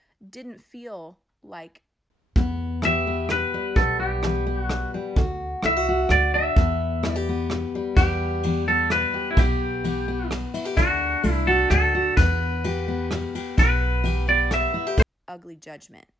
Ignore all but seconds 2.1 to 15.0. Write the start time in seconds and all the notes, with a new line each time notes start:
2.36 E2 B3, kick
2.82 E3 G4 E5, cross-stick
3.07 B3
3.29 B2 B4, cross-stick
3.54 G3
3.76 B1 E2 B3 A4, kick
4.00 G4
4.23 E3 B3, cross-stick
4.47 B3
4.60 F#4
4.69 B2, cross-stick
4.94 G3
5.16 D2 D3 F#4, kick
5.63 C2 A3 E4 E5, cross-stick
5.77 F#4
5.89 F#4
6.09 D2 A2 D5, cross-stick
6.34 D4 E5
6.56 E2 B3, kick
7.03 E3 E4, cross-stick
7.11 D5
7.16 G4
7.29 B3
7.50 B2, cross-stick
7.75 G3
7.96 E2 B3 G4, kick, ride
8.43 E3 B3, ride
8.68 B3 A4
8.90 B2 B4, cross-stick, ride
9.14 G4
9.31 E4
9.37 B1 E2 B3 G4, kick, ride
9.84 E3 B3, ride
10.08 B3
10.31 B2, cross-stick, ride
10.54 E4, ride
10.65 G4
10.76 D2 D3 D4 F#4, kick, ride
11.23 C2 A3 D4, ride
11.31 E4
11.47 F#4 A4
11.70 D2 A2 A4, cross-stick, ride
11.95 F#4
12.17 E2 B3 B4, kick, ride
12.64 E3 G4, ride
12.88 B3
13.11 B2, cross-stick, ride
13.35 G4, ride
13.57 B1 E2 B3 B4, kick, ride
14.04 E3 G4, ride
14.28 B3 D5
14.51 B2 E5, cross-stick, ride
14.74 E4
14.87 G4
14.98 D2 D3 A3 D4, kick, ride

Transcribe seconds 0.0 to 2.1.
didn't feel like